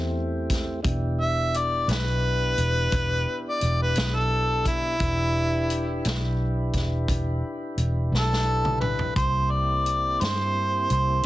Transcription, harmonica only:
1.21 1.59 E5 medium
1.57 1.91 D5 medium
1.90 3.41 B4 medium
3.49 3.80 D5 medium
3.82 4.17 B4 medium
4.15 4.65 A4 medium
4.68 6.02 E4 medium
8.15 8.80 A4 medium
8.81 9.15 B4 medium
9.16 9.52 C5 medium
9.50 10.22 D5 medium
10.21 10.89 C5 medium
10.92 11.25 C5 medium

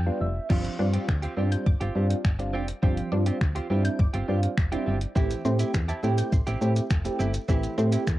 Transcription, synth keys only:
0.00 0.19 G5 medium
0.06 0.27 G3 medium
0.06 0.28 B3 medium
0.06 0.28 D4 medium
0.06 0.28 F4 medium
0.21 0.48 E5 medium
0.50 0.64 G3 medium
0.50 0.64 C4 medium
0.50 0.64 D4 medium
0.50 0.64 F4 medium
0.79 1.08 G3 medium
0.79 1.08 C4 medium
0.79 1.08 D4 medium
0.79 1.08 F4 medium
1.37 1.66 G3 medium
1.37 1.66 C4 medium
1.37 1.66 D4 medium
1.37 1.66 F4 medium
1.95 2.17 G3 medium
1.95 2.17 C4 medium
1.95 2.17 D4 medium
1.95 2.17 F4 medium
2.39 2.60 G3 medium
2.39 2.61 C4 medium
2.39 2.61 D4 medium
2.39 2.61 F4 medium
2.83 2.97 G3 medium
2.83 2.97 C4 medium
2.83 2.97 D4 medium
2.83 2.97 F4 medium
3.12 3.40 G3 medium
3.12 3.40 C4 medium
3.12 3.41 D4 medium
3.12 3.41 F4 medium
3.70 3.99 G3 medium
3.70 3.99 C4 medium
3.70 3.99 D4 medium
3.70 3.99 E4 medium
4.28 4.50 G3 medium
4.28 4.50 C4 medium
4.28 4.50 D4 medium
4.28 4.50 F4 medium
4.72 4.93 G3 medium
4.72 4.94 C4 medium
4.72 4.94 D4 medium
4.72 4.94 E4 medium
5.16 5.30 A3 medium
5.16 5.30 C4 medium
5.16 5.30 E4 medium
5.16 5.30 G4 medium
5.45 5.73 A3 medium
5.45 5.73 C4 medium
5.45 5.74 E4 medium
5.45 5.74 G4 medium
6.03 6.32 A3 medium
6.03 6.32 C4 medium
6.03 6.32 E4 medium
6.03 6.32 G4 loud
6.61 6.83 A3 medium
6.61 6.83 C4 medium
6.61 6.83 E4 medium
6.61 6.83 G4 medium
7.05 7.26 A3 medium
7.05 7.27 C4 medium
7.05 7.27 E4 medium
7.05 7.27 G4 medium
7.49 7.63 A3 medium
7.49 7.63 C4 medium
7.49 7.63 E4 medium
7.49 7.63 G4 loud
7.78 8.06 A3 medium
7.78 8.06 C4 medium
7.78 8.07 E4 medium
7.78 8.07 G4 loud

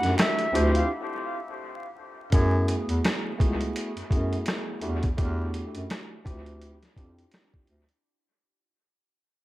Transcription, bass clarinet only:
0.04 0.15 F#2 medium
0.54 0.82 D2 loud
2.33 2.78 F#2 loud
2.89 3.01 E2 medium
3.40 3.68 C#2 medium
3.96 4.02 F#2 soft
4.11 4.39 F#2 loud
4.82 5.11 E2 loud
5.18 5.63 E2 loud
5.75 5.87 F#2 medium
6.26 6.82 D2 loud
6.96 7.25 F2 medium
7.69 7.85 D2 medium

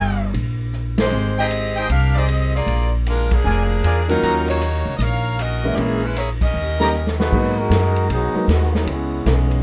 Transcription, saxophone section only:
1.00 1.35 G#3 medium
1.00 1.36 D#4 medium
1.00 1.35 G4 medium
1.00 1.35 C5 medium
1.40 1.88 C4 medium
1.40 1.88 G4 medium
1.40 1.87 G#4 medium
1.40 1.87 D#5 medium
1.91 2.15 D4 medium
1.91 2.16 G4 medium
1.91 2.15 A#4 medium
1.91 2.16 F5 medium
2.17 2.55 C4 medium
2.17 2.55 G4 medium
2.17 2.55 G#4 medium
2.17 2.55 D#5 medium
2.56 2.91 A#3 medium
2.56 2.91 F4 medium
2.56 2.91 G#4 medium
2.56 2.91 D5 loud
3.09 3.31 G#3 medium
3.09 3.31 D4 medium
3.09 3.31 F4 medium
3.09 3.31 A#4 medium
3.33 4.10 F3 medium
3.33 4.10 A#3 medium
3.33 4.10 D4 medium
3.33 4.10 G#4 medium
4.10 4.46 F#3 medium
4.10 4.46 C#4 medium
4.10 4.46 D#4 medium
4.10 4.46 A#4 medium
4.49 4.92 A#3 medium
4.49 4.92 D#4 medium
4.49 4.92 F#4 medium
4.49 4.92 C#5 medium
4.97 5.01 D#5 medium
5.02 5.40 D#4 medium
5.02 5.39 A#4 medium
5.02 5.40 C#5 medium
5.02 5.40 F5 loud
5.40 5.75 C#4 medium
5.40 5.75 F#4 medium
5.40 5.75 A#4 medium
5.40 5.75 D#5 medium
5.76 5.78 G4 medium
5.80 6.04 E3 medium
5.80 6.04 A#3 medium
5.80 6.04 C#4 medium
5.80 6.04 G#4 medium
6.05 6.18 G#3 medium
6.05 6.18 C#4 medium
6.05 6.17 E4 medium
6.05 6.17 B4 medium
6.18 6.29 A#3 medium
6.18 6.29 E4 medium
6.18 6.29 G#4 medium
6.18 6.29 C#5 medium
6.43 7.16 C#4 medium
6.43 7.16 G4 medium
6.43 7.16 A#4 medium
6.43 7.16 D#5 medium

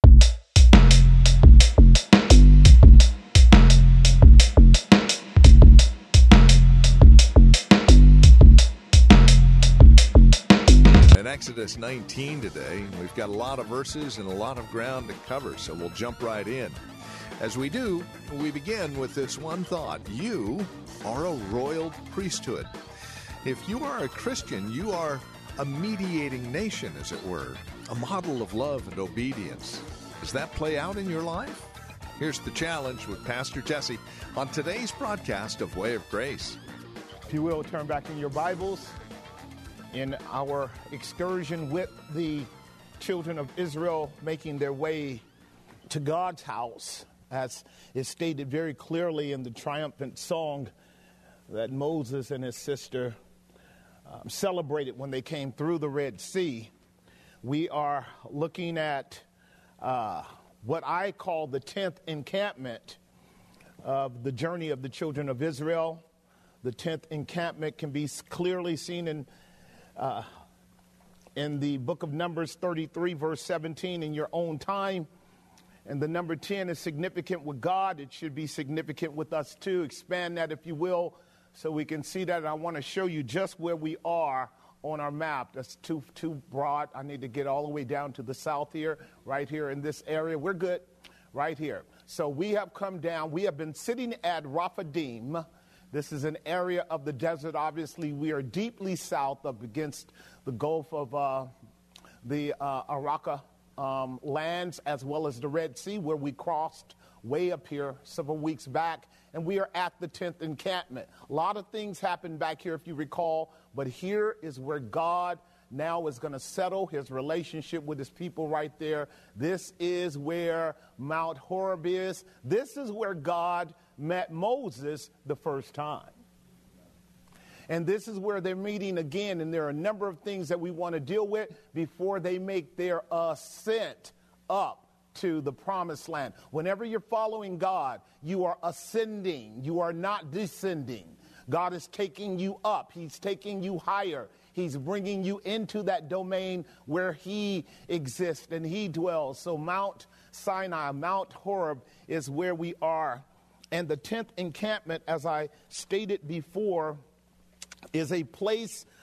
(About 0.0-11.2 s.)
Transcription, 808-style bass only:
0.04 0.20 F1 medium
0.73 1.42 F1 medium
1.43 1.60 F1 medium
1.78 1.94 F1 medium
2.30 2.74 G1 loud
2.83 2.99 F1 loud
3.52 4.21 F1 medium
4.22 4.39 F1 loud
4.57 4.73 F1 medium
5.44 5.61 F1 medium
5.62 5.78 F1 loud
6.31 7.00 F1 medium
7.01 7.18 F1 loud
7.36 7.52 F1 medium
7.88 8.32 G1 loud
8.41 8.57 F1 loud
9.11 9.80 F1 medium
9.80 9.97 F1 loud
10.15 10.32 F1 medium
10.68 11.13 G1 loud
11.12 11.15 C2 loud

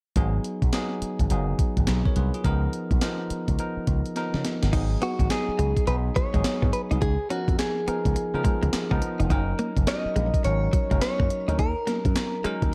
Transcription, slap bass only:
0.16 0.38 G#1 loud
0.62 0.70 B1 medium
1.02 muted slap bass stroke soft
1.20 1.28 G#1 medium
1.31 1.52 F#1 medium
1.77 1.85 G#1 medium
1.88 2.01 B1 medium
2.16 2.30 C2 medium
2.45 2.66 C#2 medium
2.91 2.99 B1 medium
3.30 muted slap bass stroke soft
3.48 3.56 C#2 medium
3.77 muted slap bass stroke soft
3.87 4.01 C#2 medium
4.34 4.42 C#3 loud
4.63 4.71 G1 medium
4.73 4.95 G#1 loud
5.19 5.28 G#1 medium
5.48 muted slap bass stroke soft
5.59 5.73 C#2 medium
5.87 6.09 B1 loud
6.34 6.42 G#1 medium
6.63 6.71 G#2 medium
6.91 6.99 C2 medium
7.02 7.15 C#2 loud
7.48 7.56 F2 medium
7.88 muted slap bass stroke soft
8.05 8.13 C#2 medium
8.16 muted slap bass stroke soft
8.34 8.42 C#3 medium
8.63 8.71 C#2 medium
8.73 muted slap bass stroke soft
8.91 8.99 C#2 medium
9.20 9.28 F1 medium
9.30 9.52 F#1 loud
9.77 9.85 F#1 medium
10.05 muted slap bass stroke soft
10.16 10.30 A#1 medium
10.45 10.67 G#1 loud
10.91 10.99 F#1 medium
11.20 11.28 F#2 medium
11.48 11.56 D2 medium
11.59 11.73 D#2 loud
12.05 12.13 F#2 medium
12.44 muted slap bass stroke soft
12.62 12.70 D#2 medium

